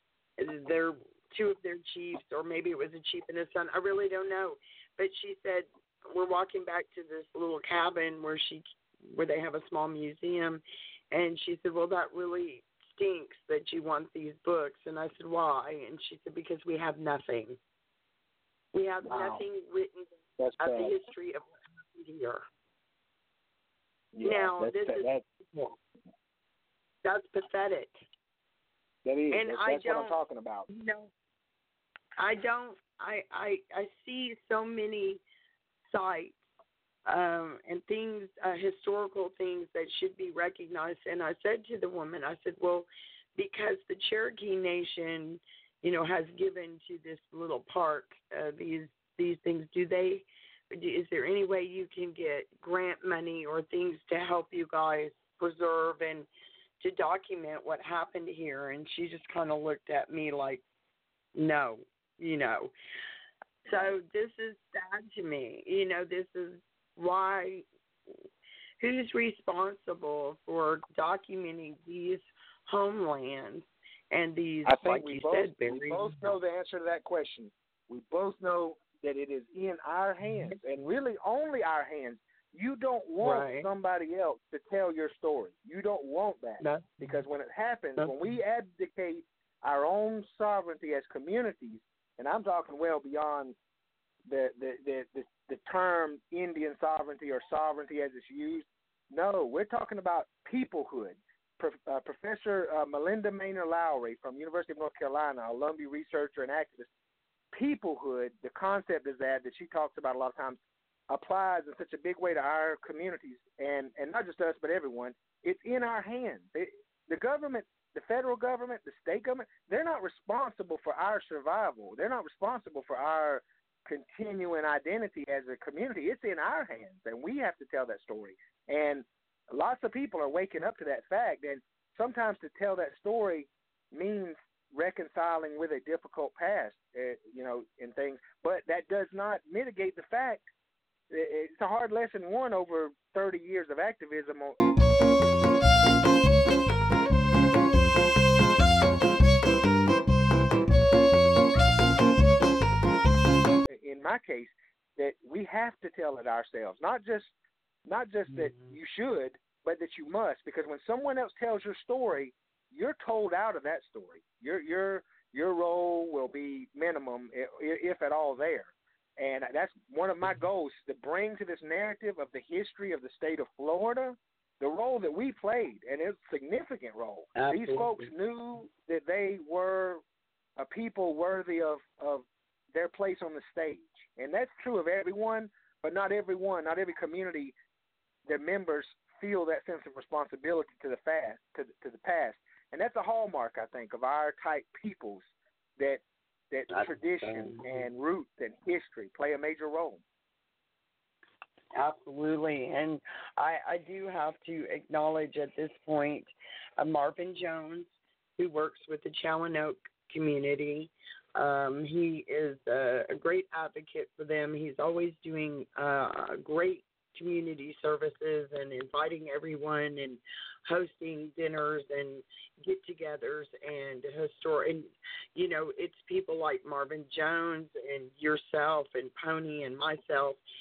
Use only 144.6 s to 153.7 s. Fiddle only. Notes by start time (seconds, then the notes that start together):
144.79 C#5
145.62 F5
146.05 C5
146.27 C#5
146.50 C5
146.69 A#4
146.91 A#4
147.05 C#5
147.12 C5
147.53 C#5
147.73 C5
148.60 F5
148.82 C#5
149.00 C5
149.22 C#5
149.44 C5
149.64 A#4
149.89 C5
150.08 C5
150.71 C#5
151.59 F5
151.98 C5
152.20 C#5
152.42 C5
152.62 A#4
152.86 A#4
153.06 C5
153.47 C#5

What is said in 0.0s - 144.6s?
their two of their chiefs or maybe it was a chief and his son i really don't know but she said we're walking back to this little cabin where she where they have a small museum and she said well that really stinks that you want these books. And I said, why? And she said, because we have nothing. We have wow. nothing written that's of bad. the history of what happened here. Yeah, now, that's, this that, is that, that's pathetic. That is. And that's, I that's what I'm talking about. Know, I don't. I I I see so many sites um, and things, uh, historical things that should be recognized. And I said to the woman, I said, well, because the Cherokee Nation, you know, has given to this little park uh, these these things. Do they? Is there any way you can get grant money or things to help you guys preserve and to document what happened here? And she just kind of looked at me like, no, you know. So this is sad to me. You know, this is why who's responsible for documenting these homelands and these I think like we you both said we both know the answer to that question. We both know that it is in our hands, and really only our hands. You don't want Right. somebody else to tell your story. You don't want that No. because when it happens, No. when we abdicate our own sovereignty as communities, and I'm talking well beyond the the the the, the term Indian sovereignty or sovereignty as it's used. No, we're talking about peoplehood. Pro, uh, Professor uh, Malinda Maynor Lowery from University of North Carolina, a Lumbee researcher and activist, peoplehood, the concept is that that she talks about a lot of times, applies in such a big way to our communities and and not just us but everyone. It's in our hands. It, the government, the federal government, the state government, they're not responsible for our survival. They're not responsible for our continuing identity as a community. It's in our hands, and we have to tell that story. And lots of people are waking up to that fact. And sometimes to tell that story means reconciling with a difficult past, uh, you know, and things. But that does not mitigate the fact. It's a hard lesson one over 30 years of activism.